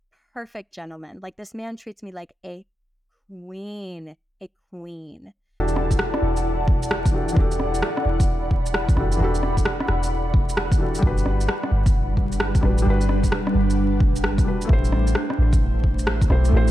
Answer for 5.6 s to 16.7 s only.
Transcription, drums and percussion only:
5.68 shaker soft
5.76 cross-stick medium
5.91 kick medium
5.91 shaker medium
5.99 cross-stick loud
6.14 cross-stick medium
6.37 shaker medium
6.68 kick loud
6.83 shaker medium
6.91 cross-stick loud
7.06 kick loud
7.06 shaker soft
7.29 shaker medium
7.36 kick loud
7.51 shaker soft
7.60 cross-stick medium
7.75 shaker medium
7.83 cross-stick loud
7.97 cross-stick medium
8.20 kick loud
8.20 shaker medium
8.51 kick medium
8.66 shaker medium
8.74 cross-stick loud
8.89 kick loud
8.89 shaker soft
8.97 cross-stick soft
9.12 shaker medium
9.35 shaker soft
9.43 cross-stick soft
9.57 kick medium
9.57 shaker medium
9.65 cross-stick loud
9.80 cross-stick medium
9.88 cross-stick medium
10.03 shaker medium
10.34 kick loud
10.49 shaker medium
10.57 cross-stick loud
10.72 kick loud
10.72 shaker soft
10.95 shaker medium
11.02 kick loud
11.18 shaker soft
11.26 cross-stick medium
11.41 shaker soft
11.49 cross-stick loud
11.64 cross-stick medium
11.86 kick loud
11.86 shaker medium
12.17 kick medium
12.32 shaker medium
12.40 cross-stick loud
12.55 kick loud
12.55 shaker soft
12.63 cross-stick soft
12.78 shaker medium
13.01 shaker soft
13.09 cross-stick medium
13.24 kick medium
13.24 shaker medium
13.32 cross-stick loud
13.47 cross-stick medium
13.70 shaker soft
14.00 kick loud
14.16 shaker medium
14.24 cross-stick loud
14.38 kick loud
14.38 shaker soft
14.62 shaker medium
14.69 kick loud
14.84 shaker soft
14.92 cross-stick medium
15.07 shaker medium
15.15 cross-stick medium
15.30 cross-stick medium
15.53 kick loud
15.53 shaker medium
15.84 kick medium
15.99 shaker medium
16.07 cross-stick loud
16.21 kick loud
16.21 shaker soft
16.30 cross-stick medium
16.45 shaker medium

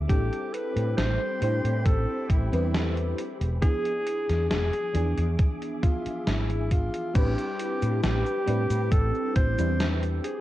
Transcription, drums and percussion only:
0.09 kick loud
0.09 closed hi-hat medium
0.33 closed hi-hat soft
0.54 closed hi-hat medium
0.77 closed hi-hat soft
0.98 snare loud
0.98 closed hi-hat medium
1.42 closed hi-hat medium
1.65 closed hi-hat soft
1.86 kick loud
1.86 closed hi-hat medium
2.30 kick loud
2.30 closed hi-hat medium
2.53 closed hi-hat soft
2.75 snare loud
2.75 closed hi-hat medium
2.97 closed hi-hat soft
3.18 closed hi-hat medium
3.41 closed hi-hat medium
3.62 kick loud
3.62 closed hi-hat medium
3.85 closed hi-hat soft
4.07 closed hi-hat medium
4.29 snare soft
4.29 closed hi-hat medium
4.51 snare loud
4.51 closed hi-hat medium
4.73 closed hi-hat soft
4.95 closed hi-hat medium
5.17 closed hi-hat medium
5.39 kick loud
5.39 closed hi-hat medium
5.62 closed hi-hat soft
5.83 kick loud
5.83 closed hi-hat medium
6.06 closed hi-hat soft
6.27 snare loud
6.27 closed hi-hat medium
6.50 closed hi-hat soft
6.71 kick medium
6.71 closed hi-hat medium
6.94 closed hi-hat medium
7.15 kick loud
7.15 closed hi-hat medium
7.15 crash loud
7.15 cabasa soft
7.38 closed hi-hat soft
7.38 cabasa soft
7.60 closed hi-hat medium
7.82 closed hi-hat medium
7.82 cabasa medium
8.04 snare loud
8.04 closed hi-hat medium
8.04 cabasa soft
8.26 cabasa soft
8.48 closed hi-hat medium
8.71 closed hi-hat medium
8.71 cabasa medium
8.92 kick loud
8.92 closed hi-hat medium
8.92 cabasa soft
9.15 cabasa soft
9.36 kick loud
9.36 closed hi-hat medium
9.59 closed hi-hat medium
9.59 cabasa medium
9.80 snare loud
9.80 closed hi-hat medium
9.80 cabasa soft
10.03 closed hi-hat soft
10.03 cabasa soft
10.24 closed hi-hat medium

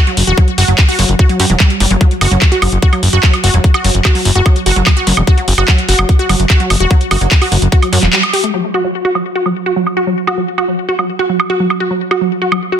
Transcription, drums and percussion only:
0.07 closed hi-hat soft
0.17 open hi-hat loud
0.27 closed hi-hat medium
0.38 kick loud
0.38 closed hi-hat medium
0.48 closed hi-hat soft
0.58 open hi-hat loud
0.68 closed hi-hat soft
0.78 kick loud
0.78 clap loud
0.78 closed hi-hat medium
0.89 open hi-hat medium
0.99 open hi-hat loud
1.09 closed hi-hat soft
1.19 kick loud
1.19 closed hi-hat medium
1.29 closed hi-hat medium
1.40 open hi-hat loud
1.50 closed hi-hat soft
1.60 kick loud
1.60 clap loud
1.60 closed hi-hat medium
1.70 closed hi-hat soft
1.80 open hi-hat loud
1.91 closed hi-hat soft
2.01 kick loud
2.01 closed hi-hat medium
2.11 closed hi-hat medium
2.21 open hi-hat loud
2.21 high woodblock soft
2.31 closed hi-hat medium
2.42 kick loud
2.42 clap loud
2.42 closed hi-hat medium
2.52 closed hi-hat medium
2.62 open hi-hat loud
2.62 high woodblock medium
2.72 closed hi-hat medium
2.82 kick loud
2.82 closed hi-hat medium
2.93 closed hi-hat soft
2.93 high woodblock soft
3.03 open hi-hat loud
3.13 closed hi-hat medium
3.23 kick loud
3.23 clap loud
3.23 closed hi-hat medium
3.33 closed hi-hat medium
3.33 high woodblock soft
3.44 open hi-hat loud
3.54 closed hi-hat soft
3.64 kick loud
3.64 closed hi-hat medium
3.74 closed hi-hat soft
3.74 high woodblock medium
3.84 open hi-hat loud
3.95 closed hi-hat medium
4.05 kick loud
4.05 clap loud
4.05 closed hi-hat medium
4.05 high woodblock soft
4.15 open hi-hat medium
4.25 open hi-hat loud
4.36 closed hi-hat medium
4.46 kick loud
4.46 closed hi-hat medium
4.46 high woodblock soft
4.56 closed hi-hat medium
4.66 open hi-hat loud
4.87 kick loud
4.87 clap loud
4.87 closed hi-hat medium
4.87 high woodblock medium
4.97 closed hi-hat medium
5.07 open hi-hat loud
5.17 closed hi-hat medium
5.17 high woodblock soft
5.27 kick loud
5.27 closed hi-hat medium
5.38 closed hi-hat medium
5.48 open hi-hat loud
5.58 high woodblock soft
5.68 kick loud
5.68 clap loud
5.68 closed hi-hat medium
5.78 closed hi-hat medium
5.89 open hi-hat loud
5.99 high woodblock medium
6.09 kick loud
6.09 closed hi-hat medium
6.19 closed hi-hat medium
6.29 open hi-hat loud
6.29 high woodblock soft
6.40 closed hi-hat medium
6.50 kick loud
6.50 clap loud
6.50 closed hi-hat medium
6.60 closed hi-hat medium
6.70 open hi-hat loud
6.70 high woodblock soft
6.80 closed hi-hat medium
6.91 kick loud
6.91 closed hi-hat medium
7.01 closed hi-hat medium
7.11 open hi-hat loud
7.11 high woodblock medium
7.21 closed hi-hat medium
7.31 kick loud
7.31 clap loud
7.31 closed hi-hat medium
7.42 open hi-hat medium
7.42 high woodblock soft
7.52 open hi-hat loud
7.62 closed hi-hat medium
7.72 kick loud
7.72 closed hi-hat medium
7.82 closed hi-hat medium
7.82 high woodblock soft
7.93 open hi-hat loud
8.03 clap soft
8.03 closed hi-hat medium
8.13 clap loud
8.13 closed hi-hat medium
8.23 closed hi-hat medium
8.23 high woodblock medium
8.34 open hi-hat loud
8.44 closed hi-hat medium
8.54 crash medium
8.74 high woodblock soft
9.15 high woodblock medium
9.46 high woodblock soft
9.87 high woodblock soft
10.27 high woodblock medium
10.58 high woodblock soft
10.99 high woodblock soft
11.40 high woodblock medium
11.70 high woodblock soft
12.11 high woodblock soft
12.52 high woodblock medium

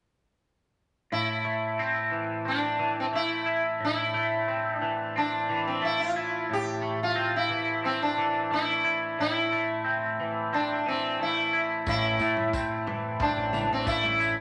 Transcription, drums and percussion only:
11.86 kick loud
11.86 floor tom medium
11.86 tambourine medium
12.19 tambourine medium
12.36 floor tom medium
12.53 kick loud
12.53 tambourine loud
12.87 floor tom medium
13.20 kick loud
13.20 floor tom medium
13.20 tambourine soft
13.53 mid tom medium
13.53 tambourine medium
13.87 kick loud
13.87 tambourine medium
14.03 floor tom medium
14.21 tambourine medium

